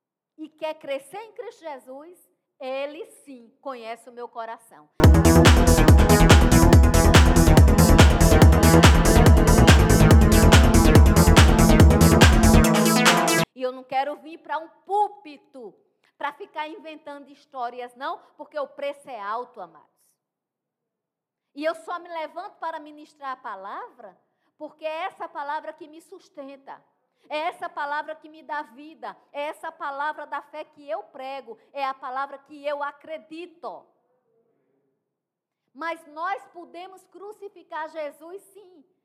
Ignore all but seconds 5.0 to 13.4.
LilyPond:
<<
  \new Staff \with { instrumentName = "Synth arpeggio sound" } { \time 4/4 \key e \major \tempo 4 = 142 r1 | r1 | r4. r16 b16 r8 b16 b16 r4 | r1 |
r4. r16 b16 r2 | }
  \new Staff \with { instrumentName = "Ambient pad" } { \time 4/4 \key e \major <e b>1 | a1~ | a1~ | a1~ |
a1 | }
  \new Staff \with { instrumentName = "Synth arpeggio sound" } { \clef bass \time 4/4 \key e \major e16 gis16 e16 f16 b16 f16 e16 dis16 e16 gis16 gis16 e16 f16 e16 e16 f16 | e16 gis16 e16 f16 b16 f16 e16 dis16 e16 gis16 f16 e16 dis16 f16 e16 dis16 | e16 gis16 e16 f16 b16 f16 e16 dis16 e16 gis16 f16 e16 dis16 f16 e16 dis16 | e16 gis16 e16 f16 b16 f16 e16 dis16 e16 gis16 f16 e16 dis16 f16 e16 dis16 |
e16 gis16 e16 f16 b16 f16 e16 dis16 e16 gis16 e'16 b16 f16 e16 e'16 e16 | }
  \new Staff \with { instrumentName = "Analog synth bass" } { \clef bass \time 4/4 \key e \major r16 e,16 e,16 e,16 r16 e,,16 e,,16 e,,16 r16 e,,16 e,16 e,,16 r16 e,,16 b,,16 e,,16 | r16 e,,16 e,,16 e,,16 r16 e,,16 e,,16 e,,16 r16 e,,16 e,16 e,,16 r16 e,,16 e,,16 e,,16 | r16 e,16 e,16 e,16 r16 e,,16 e,,16 e,,16 r16 e,,16 e,,16 b,,16 r16 gis,,16 gis,,16 gis,,16 | r16 e,,16 e,,16 e,,16 r16 e,,16 e,,16 e,,16 r16 e,,16 e,16 e,,16 r16 e,,16 e,,16 e,,16 |
r16 e,16 e,16 e,16 r16 e,,16 e,,16 e,,16 r2 | }
  \new DrumStaff \with { instrumentName = "Drums" } \drummode { \time 4/4 <hh bd>16 hh16 hho16 hh16 <hc hh bd>16 hh16 hho16 hh16 <hh bd>16 <hc hh>16 hho8 <hc hh bd>16 hh16 hho16 hh16 | <hh bd>16 hh16 hho16 hh16 <hc hh bd>16 hh16 hho16 hh16 <hh bd>16 hh16 hho16 hh16 <hc hh bd>16 hh16 hho8 | <hh bd>16 hh16 hho8 <hc hh bd>16 hh16 hho16 hh16 <hh bd>16 hh16 hho16 hh16 <hc hh bd>16 hh16 hho16 hh16 | <hh bd>16 hh16 hho8 <hc hh bd>16 hh16 hho16 hh16 <hh bd>16 hh16 hho16 hh16 <hc hh bd>16 hh16 hho16 hh16 |
<hh bd>16 hh16 hho16 hh16 <hc hh bd>16 hh16 hho8 hh16 <hc hho>16 hho8 <hc hh>16 hh16 hho16 hh16 | }
>>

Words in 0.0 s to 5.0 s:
e quer crescer em Cristo Jesus, ele sim conhece o meu coração.